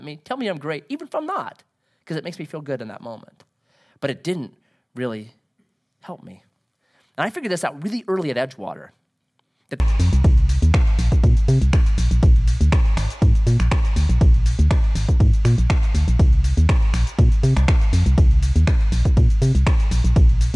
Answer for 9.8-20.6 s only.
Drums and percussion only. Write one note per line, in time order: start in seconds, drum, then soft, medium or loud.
9.88 closed hi-hat medium
9.88 cabasa soft
10.00 open hi-hat loud
10.00 cabasa medium
10.13 closed hi-hat medium
10.13 cabasa soft
10.24 kick loud
10.24 ride medium
10.24 cabasa soft
10.38 closed hi-hat soft
10.49 open hi-hat loud
10.49 cabasa medium
10.62 closed hi-hat medium
10.62 cabasa soft
10.74 finger snap loud
10.74 kick loud
10.74 ride medium
10.74 cabasa soft
10.87 closed hi-hat soft
10.99 open hi-hat loud
10.99 cabasa medium
11.12 kick medium
11.12 closed hi-hat medium
11.12 cabasa soft
11.24 kick loud
11.24 ride medium
11.24 cabasa soft
11.37 closed hi-hat medium
11.37 cabasa soft
11.48 open hi-hat loud
11.48 cabasa medium
11.62 closed hi-hat medium
11.62 cabasa soft
11.73 finger snap loud
11.73 kick loud
11.73 ride medium
11.73 cabasa soft
11.86 closed hi-hat medium
11.86 cabasa soft
11.98 open hi-hat loud
11.98 cabasa medium
12.11 closed hi-hat medium
12.11 cabasa soft
12.23 kick loud
12.23 ride medium
12.23 cabasa soft
12.36 closed hi-hat soft
12.47 open hi-hat loud
12.47 cabasa medium
12.61 closed hi-hat medium
12.61 cabasa soft
12.72 finger snap loud
12.72 kick loud
12.72 ride medium
12.72 cabasa soft
12.85 closed hi-hat soft
12.97 finger snap medium
12.97 open hi-hat loud
12.97 cabasa medium
13.10 closed hi-hat medium
13.10 cabasa soft
13.22 kick loud
13.22 ride medium
13.22 cabasa soft
13.35 closed hi-hat medium
13.35 cabasa soft
13.47 open hi-hat loud
13.47 cabasa medium
13.60 finger snap medium
13.60 closed hi-hat medium
13.60 cabasa soft
13.71 finger snap loud
13.71 kick loud
13.71 ride medium
13.71 cabasa soft
13.85 closed hi-hat medium
13.85 cabasa soft
13.96 open hi-hat loud
13.96 cabasa medium
14.09 closed hi-hat medium
14.09 cabasa soft
14.21 kick loud
14.21 ride medium
14.21 cabasa soft
14.34 closed hi-hat soft
14.46 open hi-hat loud
14.46 cabasa medium
14.59 closed hi-hat medium
14.59 cabasa soft
14.71 finger snap loud
14.71 kick loud
14.71 ride medium
14.71 cabasa soft
14.84 closed hi-hat soft
14.95 open hi-hat loud
14.95 cabasa medium
15.09 kick medium
15.09 closed hi-hat medium
15.09 cabasa soft
15.20 kick loud
15.20 ride medium
15.20 cabasa soft
15.33 closed hi-hat soft
15.33 cabasa soft
15.45 finger snap medium
15.45 open hi-hat loud
15.45 cabasa medium
15.58 closed hi-hat medium
15.58 cabasa soft
15.70 finger snap loud
15.70 kick loud
15.70 ride medium
15.70 cabasa soft
15.83 closed hi-hat soft
15.83 cabasa soft
15.95 open hi-hat loud
15.95 cabasa medium
16.08 closed hi-hat medium
16.08 cabasa soft
16.19 kick loud
16.19 ride medium
16.19 cabasa soft
16.33 closed hi-hat soft
16.44 open hi-hat loud
16.44 cabasa medium
16.57 closed hi-hat medium
16.57 cabasa soft
16.69 finger snap loud
16.69 kick loud
16.69 ride medium
16.69 cabasa soft
16.82 closed hi-hat soft
16.94 finger snap medium
16.94 open hi-hat loud
16.94 cabasa medium
17.07 closed hi-hat medium
17.07 cabasa soft
17.19 kick loud
17.19 ride medium
17.19 cabasa soft
17.32 closed hi-hat soft
17.32 cabasa soft
17.43 open hi-hat loud
17.43 cabasa medium
17.57 finger snap medium
17.57 closed hi-hat medium
17.57 cabasa soft
17.68 finger snap loud
17.68 kick loud
17.68 ride medium
17.68 cabasa soft
17.81 closed hi-hat medium
17.81 cabasa soft
17.93 open hi-hat loud
17.93 cabasa medium
18.06 closed hi-hat medium
18.06 cabasa soft
18.18 kick loud
18.18 ride medium
18.18 cabasa soft
18.31 closed hi-hat soft
18.43 open hi-hat loud
18.43 cabasa medium
18.56 closed hi-hat medium
18.56 cabasa soft
18.67 finger snap loud
18.67 kick loud
18.67 ride medium
18.67 cabasa soft
18.81 closed hi-hat soft
18.92 open hi-hat loud
18.92 cabasa medium
19.05 kick medium
19.05 closed hi-hat medium
19.05 cabasa soft
19.17 kick loud
19.17 ride medium
19.17 cabasa soft
19.30 closed hi-hat medium
19.30 cabasa soft
19.42 open hi-hat loud
19.42 cabasa medium
19.55 closed hi-hat medium
19.55 cabasa soft
19.67 finger snap loud
19.67 kick loud
19.67 ride medium
19.67 cabasa soft
19.80 closed hi-hat medium
19.80 cabasa soft
19.91 open hi-hat loud
19.91 cabasa medium
20.05 closed hi-hat medium
20.05 cabasa soft
20.16 kick loud
20.16 ride medium
20.16 cabasa soft
20.29 closed hi-hat soft
20.41 open hi-hat loud
20.41 cabasa medium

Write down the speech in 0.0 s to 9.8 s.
me, tell me I'm great, even if I'm not, because it makes me feel good in that moment. But it didn't really help me. And I figured this out really early at Edgewater, that